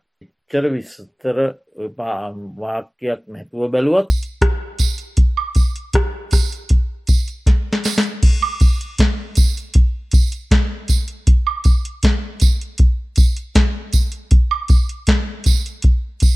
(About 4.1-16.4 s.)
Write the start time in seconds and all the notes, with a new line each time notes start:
4.23 closed hi-hat
4.41 kick, cross-stick, closed hi-hat
4.79 kick, closed hi-hat, tambourine
4.98 closed hi-hat
5.17 kick, closed hi-hat
5.37 high woodblock
5.55 kick, closed hi-hat, tambourine
5.76 closed hi-hat
5.93 kick, cross-stick, closed hi-hat
6.31 kick, cross-stick, open hi-hat, tambourine
6.52 closed hi-hat
6.69 kick, closed hi-hat
7.07 kick, closed hi-hat, tambourine
7.28 closed hi-hat
7.46 kick, snare, closed hi-hat
7.73 snare
7.84 snare, open hi-hat, tambourine
7.98 snare
8.03 closed hi-hat
8.23 kick, closed hi-hat, crash
8.42 high woodblock
8.60 kick, closed hi-hat, tambourine
8.81 closed hi-hat
8.98 kick, snare, closed hi-hat
9.35 kick, closed hi-hat, tambourine
9.57 closed hi-hat
9.74 kick, closed hi-hat
10.11 kick, closed hi-hat, tambourine
10.32 closed hi-hat
10.51 kick, snare, closed hi-hat
10.88 kick, closed hi-hat, tambourine
11.08 closed hi-hat
11.27 kick, closed hi-hat
11.47 high woodblock
11.64 kick, closed hi-hat, tambourine
11.85 closed hi-hat
12.03 kick, snare, closed hi-hat
12.40 kick, closed hi-hat, tambourine
12.61 closed hi-hat
12.78 kick, closed hi-hat
13.16 kick, closed hi-hat, tambourine
13.37 closed hi-hat
13.55 kick, snare, closed hi-hat
13.93 kick, closed hi-hat, tambourine
14.12 closed hi-hat
14.31 kick, closed hi-hat
14.51 high woodblock
14.68 kick, closed hi-hat, tambourine
14.89 closed hi-hat
15.07 kick, snare, closed hi-hat
15.44 kick, closed hi-hat, tambourine
15.66 closed hi-hat
15.82 kick, closed hi-hat
16.20 kick, closed hi-hat, tambourine